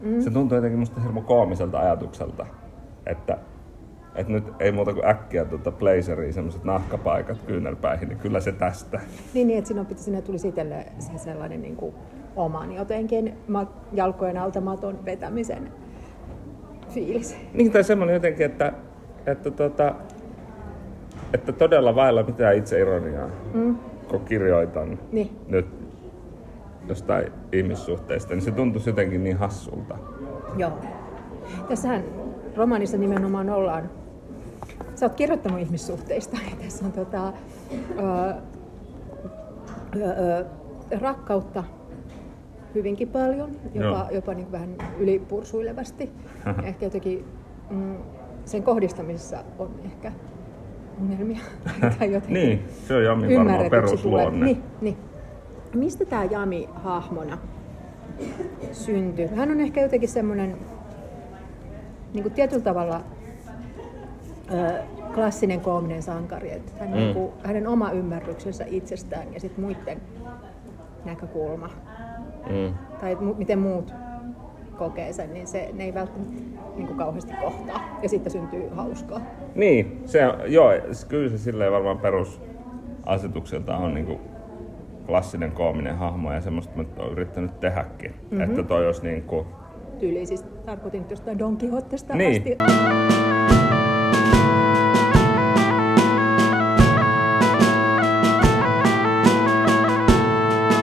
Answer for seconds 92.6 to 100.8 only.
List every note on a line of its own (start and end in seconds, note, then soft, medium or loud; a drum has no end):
92.60 100.82 A2 medium
92.60 100.82 A3 medium
92.60 100.82 E4 medium
92.65 92.69 F#5 loud
92.65 snare loud
92.69 92.87 E5 loud
92.87 93.31 D5 medium
92.87 92.90 F#5 medium
93.09 snare medium
93.31 93.51 C#5 medium
93.50 93.72 E5 loud
93.50 concert bass drum medium
93.50 snare loud
93.72 94.13 D5 medium
94.12 94.33 C#5 medium
94.12 snare medium
94.33 95.12 B4 medium
94.33 concert bass drum medium
94.33 snare loud
94.74 snare soft
94.94 snare medium
95.12 95.16 C#5 medium
95.12 concert bass drum medium
95.12 snare medium
95.16 95.37 A4 medium
95.37 95.58 B4 medium
95.56 95.71 G4 medium
95.56 snare medium
95.71 95.79 B4 medium
95.79 95.98 A4 medium
95.97 96.18 B4 medium
95.97 snare loud
96.18 96.53 C#5 medium
96.38 snare medium
96.53 96.60 F#5 medium
96.60 96.80 E5 medium
96.79 96.97 C#5 loud
96.79 concert bass drum medium
96.79 snare medium
96.97 97.01 E5 medium
97.01 97.42 C#5 medium
97.41 97.54 B4 medium
97.41 snare medium
97.54 97.61 D5 medium
97.61 97.98 C#5 medium
97.61 snare loud
97.98 98.39 E5 medium
97.98 98.02 F#5 medium
98.02 snare soft
98.23 snare medium
98.39 98.62 A4 medium
98.39 98.43 F#5 medium
98.44 concert bass drum medium
98.44 snare medium
98.62 98.81 B4 medium
98.62 98.65 C#5 medium
98.81 99.05 G4 medium
98.81 98.85 C#5 medium
98.81 snare medium
99.05 99.26 A4 medium
99.26 99.47 B4 medium
99.26 snare loud
99.47 99.65 C#5 medium
99.47 snare soft
99.65 99.84 C#5 medium
99.65 99.68 E5 medium
99.65 snare medium
99.84 99.89 E5 medium
99.84 snare soft
99.89 99.96 B4 medium
99.96 100.08 B4 medium
99.96 100.00 C#5 medium
100.08 100.82 A4 medium
100.08 concert bass drum medium
100.08 snare loud
100.49 snare soft
100.70 snare medium